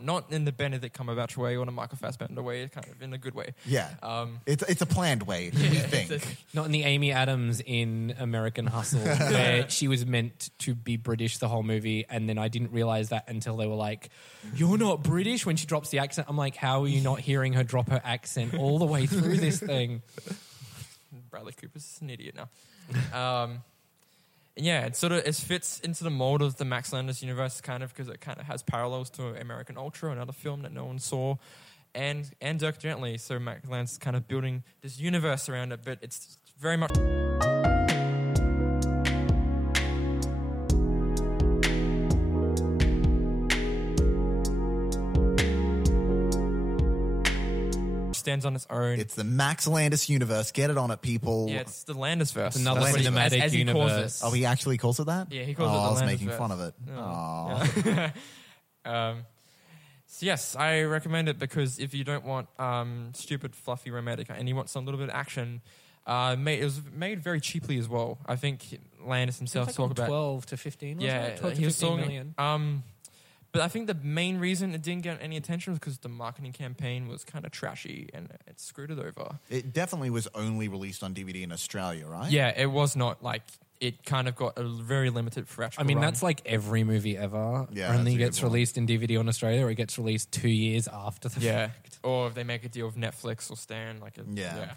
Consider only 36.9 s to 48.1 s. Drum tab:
HH |x-x-x-x-x---x-x-|x-x-x-x-x---x-x-|x-x-x-x-x---x-x-|
CP |----x----x--x---|----x----x--x---|----x-------x---|
BD |o--o--o---o-----|o--o--o--oo---o-|---o--o---o-----|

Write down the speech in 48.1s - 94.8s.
stands on its own. It's the Max Landis universe. Get it on it, people. yeah, it's the Landisverse. It's another That's what he- cinematic as, as he calls universe. it. Oh, he actually calls it that? Yeah, he calls oh, it the I was Landisverse. making fun of it. Oh. Aw. Um, so yes, I recommend it because if you don't want um, stupid, fluffy, romantic, and you want some little bit of action, uh, made, it was made very cheaply as well. I think Landis himself like talked about. twelve to fifteen. wasn't yeah, it? twelve to he was fifteen talking. million. Um, but I think the main reason it didn't get any attention was because the marketing campaign was kind of trashy and it screwed it over. It definitely was only released on DVD in Australia, right? Yeah, it was not like it kind of got a very limited theatrical. I mean, run. that's like every movie ever. Yeah, that's only a good gets one. released in DVD on Australia, or it gets released two years after the yeah. fact. Or if they make a deal with Netflix or Stan, like a, Yeah.